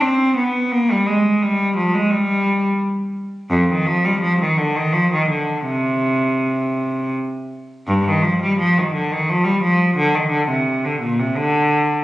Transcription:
0.01 C4
0.36 B3
0.72 A#3
0.91 G3
1.07 G#3
1.43 G3
1.77 F3
1.94 G#3
2.11 G3
3.51 F2
3.70 D#3
3.87 F3
4.05 G3
4.22 F3
4.41 D#3
4.58 D3
4.76 D#3
4.93 F3
5.13 D#3
5.29 D3
5.66 C3
7.87 G2
8.07 D#3
8.22 F3
8.43 G3
8.59 F3
8.78 D#3
8.94 D3
9.12 D#3
9.29 F3
9.44 G3
9.63 F3
9.97 D3
10.15 D#3
10.31 D3
10.49 C3
10.85 D3
11.02 A#2
11.20 C3
11.37 D3

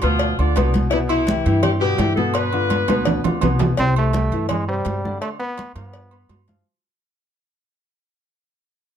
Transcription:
0.02 D2 B2 F3 B3 F4 B4, cowbell, high conga, low agogo
0.19 cowbell, high conga
0.38 D2 D3 D4 F4 D5, high conga, low agogo
0.56 C2 B2 B3 B4, cowbell, high conga, low timbale, low agogo
0.74 cowbell, high conga
0.90 B2 E3 B3 E4 B4, cowbell, high conga, low agogo
1.09 E3 E4, high conga, low agogo
1.27 E3 E4 G4, cowbell, high conga, low timbale
1.46 G2 E3 E4 G4, low agogo
1.63 G3 G4, cowbell, high conga, low conga, low agogo
1.80 B2 G3 B3 G4 B4, high conga
1.98 G2 E3 E4 G4, cowbell, high conga, low timbale, low agogo
2.16 B2 A3 B3 A4 B4, high conga
2.34 B3 B4, cowbell, high conga, low agogo
2.52 D3 D4 F4, high conga, low agogo
2.70 cowbell, high conga, low timbale, low agogo
2.88 D2 B2 B3 B4, cowbell, high conga, high timbale, low agogo
3.05 cowbell, low conga, high timbale
3.24 D2 D3 D4 F4, low conga, low timbale, low agogo
3.41 C2 B2 B3 B4, cowbell, low conga, low timbale, low agogo
3.59 cowbell, low conga, low timbale
3.77 C2 C3 C4 C5, cowbell, high conga, low agogo
3.96 A3, high conga, low agogo
4.13 G3 G4 G5, cowbell, high conga, low timbale
4.32 G2 E3 E4 E5, low agogo
4.49 G#3, cowbell, high conga, low conga, low agogo
4.68 C3 G3 C4 C5, high conga
4.85 G2, cowbell, high conga, low timbale, low agogo
5.04 D3 D4 D5, high conga
5.21 A3, cowbell, high conga, low agogo
5.39 B3 B4 B5, high conga, low agogo
5.57 cowbell, high conga, low timbale, low agogo
5.75 G2 F3 B3 F4 F5, cowbell, high conga, low agogo
5.93 cowbell, high conga
6.11 B3 B4 B5, high conga, low agogo
6.29 G2, cowbell, high conga, low timbale, low agogo
6.48 F3 F4 F5, cowbell, high conga

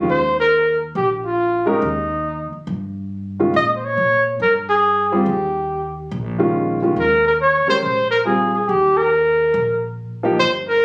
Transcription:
0.09 D#2 C5
0.40 A#4
0.95 A#1 G4
1.26 F4
1.66 G#3 C#4 D#4 G4 A#4
1.82 D#2
2.53 muted upright bass stroke
2.67 G2
3.40 D#3 G#3 C#4 F4
3.54 A#2 D#5
3.75 C5
3.85 C#5
3.98 A#2
4.40 G2 A#4
4.69 G#4
5.12 G3 C4 F4 G4 G#4
5.26 D#2
6.11 A#1
6.39 D#3 G#3 C#4 F4
6.82 D#3 G#3 C#4 F4
6.96 D#2 A#4
7.27 A#4
7.41 C#5
7.67 G#3 C#4 G4 A#4 C5, muted upright bass stroke
7.83 A#1 C5
8.11 A#4
8.25 G3 C4 F4 G#4
8.54 G#4
8.69 D#2 G4
8.97 A#4
9.54 A#1
10.23 F3 A#3 D#4 G4
10.40 G1 C5
10.68 A#4

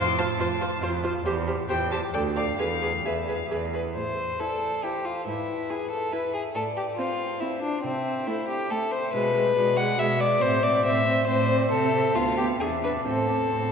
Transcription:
Already playing: F2
0.00 C6
0.18 F4 C5 A5
0.39 F2 F4 C5
0.61 F4 C5
0.82 F2 F4 C5
1.03 F4 C5
1.26 E2 G4 C5
1.47 G4 C5
1.69 E2 G4 C5 G5
1.91 G4 C5 A5
2.14 D2 A4 D5 G5
2.36 A4 D5 F5
2.58 E2 G#4 B4 F5
2.81 G#4 B4
3.05 E2 G#4 B4 E5
3.28 G#4 B4
3.36 F5
3.46 E5
3.50 E2 G#4 B4
3.56 D5
3.65 E5
3.73 G#4 B4
3.96 A2 C5
4.40 E4 A4 D5
4.83 E4 G4 C5
5.05 F4
5.26 G#2 E4 B4
5.69 E4 G#4
5.91 A4
6.12 E4 B4 E5
6.34 G#4
6.55 A2 A4 D5
6.77 G4
6.97 C4 F4 C5
7.40 C4 E4
7.62 D4
7.84 C3 C4 E5
8.27 A3 E4 C5
8.49 G4
8.70 A3 A4 E5
8.92 C5
9.13 B2 G#3 B4
9.35 G#3
9.56 B2 G#3 D5
9.77 G#3 F#5
9.98 B2 G#3 E5
10.20 G#3 D5
10.41 A2 C4 C5 E5
10.63 C4 D5
10.85 A2 C4 C5 E5
11.06 C4
11.27 A2 C4 C5 D5
11.50 C4
11.71 C3 C4 A4 E5
11.94 C4
12.15 D2 B3 F4 F5
12.37 B3 G4
12.60 E2 D4 G#4 E5
12.83 D4 B4
13.06 A2 C4 A4 C5
13.30 C4
13.53 A2 C4

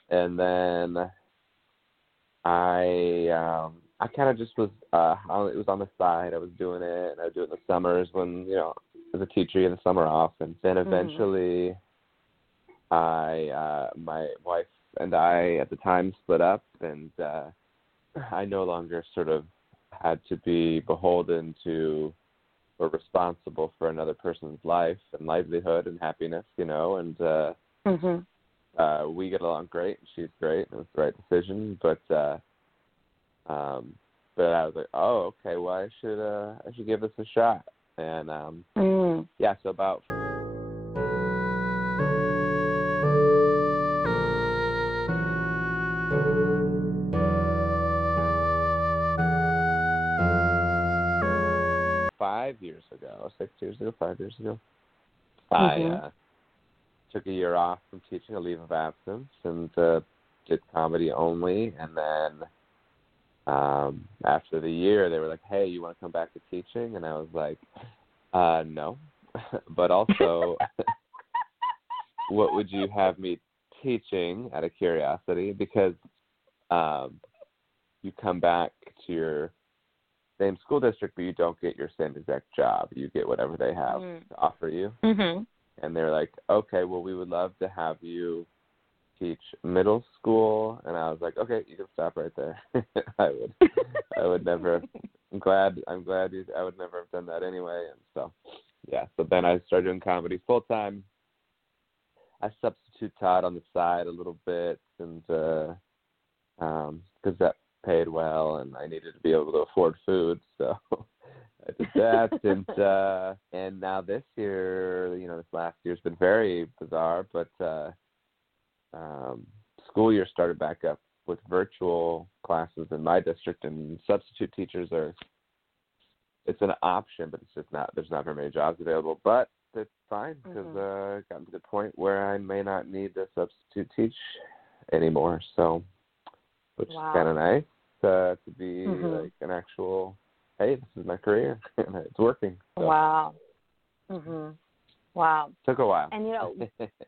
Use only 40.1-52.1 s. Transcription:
Already playing: A1 E3 C#4 E4 G#4
40.95 B1 B4
41.98 D3 B3 A4 C#5
43.02 D3 B3 A4 D5
44.04 A#1 A#4
45.08 E3 C#4 F#4
46.10 B1 D3 B3 F#4
47.13 E2 D5
48.16 E3 B3 G#4
49.18 E3 B3 G#4 F#5
50.18 F2 F5
51.21 G#3 B3 G#4 C#5

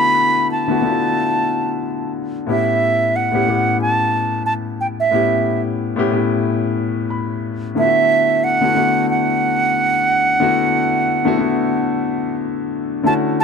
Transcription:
Already playing: D3 A3 B3 E4 F#4 B5
0.52 A5
0.67 D3 A3 B3 E4 F#4
0.82 D3 A3 B3 E4 F4
0.91 F#4
2.47 A2 B3 C#4 E4 G4 E5
3.16 F#5
3.32 A2 B3 C#4 E4 G4
3.46 A2 B3 C#4 E4 G4
3.81 A5
4.46 A5
4.81 G5
5.00 E5
5.11 A2 B3 C#4 E4 G4
5.96 A2 B3 C#4 E4 G4
6.11 A2 B3 C#4 E4 G4
7.10 B5
7.75 D3 A3 B3 E4 F4 E5
7.85 F#4
8.44 F#5
8.61 D3 A3 B3 E4 F#4
8.74 D3 A3 B3 E4 F#4
9.10 F#5
10.40 D3 A3 B3 E4 F#4
11.25 D3 A3 B3 E4 F#4
11.38 D3 A3 B3 E4 F#4
13.03 D3 A3 C#4 E4 F#4 A5
13.40 A5

